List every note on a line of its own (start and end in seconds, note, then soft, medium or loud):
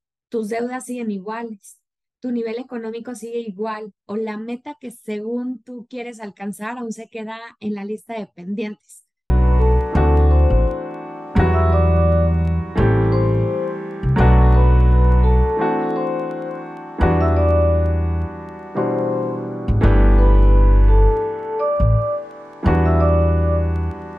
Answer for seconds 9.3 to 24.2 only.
9.30 9.75 B1 loud
9.30 9.91 F#3 medium
9.30 9.91 A3 medium
9.30 9.92 B3 medium
9.30 9.92 D4 medium
9.30 9.93 F#4 medium
9.30 9.55 B4 medium
9.30 9.55 B5 medium
9.59 10.26 A4 medium
9.59 10.26 A5 medium
9.92 10.44 D2 loud
9.92 11.32 E3 medium
9.92 11.32 A3 medium
9.92 11.33 C4 medium
9.92 11.33 D4 medium
9.97 11.34 F#4 medium
10.31 10.82 C5 medium
10.31 10.83 C6 medium
10.50 10.64 A1 medium
11.35 12.58 E2 loud
11.35 12.74 F#3 medium
11.35 12.74 G3 medium
11.35 12.75 B3 medium
11.35 12.75 E4 medium
11.39 12.76 F#4 medium
11.53 11.68 E5 medium
11.53 11.69 E6 medium
11.73 12.24 D5 medium
11.73 12.24 D6 medium
12.75 13.40 A1 loud
12.75 14.15 E3 medium
12.75 14.16 G3 medium
12.75 14.15 A3 medium
12.75 14.16 C4 medium
12.80 14.17 G4 medium
13.12 13.64 C5 medium
13.12 13.65 C6 medium
14.03 14.16 C2 medium
14.16 15.40 B1 loud
14.16 15.55 F#3 medium
14.16 15.56 A3 medium
14.16 15.56 B3 medium
14.16 15.57 D4 medium
14.20 15.58 F#4 medium
14.54 15.20 B4 medium
14.54 15.21 B5 medium
15.23 15.90 A4 medium
15.23 15.91 A5 medium
15.57 16.96 E3 medium
15.57 16.97 A3 medium
15.57 16.98 C4 medium
15.57 16.98 D4 medium
15.61 16.99 F#4 medium
15.96 16.47 C5 medium
15.96 16.48 C6 medium
16.98 18.22 E2 loud
16.98 18.72 E3 medium
16.98 17.07 F#3 soft
16.98 18.73 B3 medium
16.98 18.74 D4 medium
17.03 18.74 G3 medium
17.03 18.75 F#4 medium
17.21 17.34 E5 medium
17.21 17.35 E6 medium
17.36 17.88 D5 medium
17.36 17.88 D6 medium
18.75 19.82 B2 soft
18.75 19.79 E3 medium
18.75 19.82 G3 medium
18.75 19.83 D4 soft
18.75 19.83 F#4 medium
18.75 19.29 C5 medium
18.75 19.29 C6 medium
19.68 19.81 G#1 medium
19.81 21.05 G1 loud
19.81 22.60 E3 medium
19.81 22.61 A3 medium
19.81 22.61 B3 medium
19.81 22.62 D4 medium
19.85 22.62 G4 medium
20.19 20.85 B4 medium
20.19 20.85 B5 medium
20.89 21.55 A4 medium
20.89 21.55 A5 medium
21.59 22.11 D5 medium
21.59 22.12 D6 medium
21.80 21.93 A1 medium
22.63 23.87 E2 loud
22.63 24.18 E3 medium
22.63 22.72 F#3 soft
22.63 24.18 B3 medium
22.63 24.18 D4 medium
22.67 24.18 G3 medium
22.67 24.18 F#4 medium
22.85 22.99 E5 medium
22.85 22.99 E6 medium
23.00 23.52 D5 medium
23.00 23.53 D6 medium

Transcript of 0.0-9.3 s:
tus deudas siguen iguales, tu nivel económico sigue igual o la meta que según tú quieres alcanzar aún se queda en la lista de pendientes.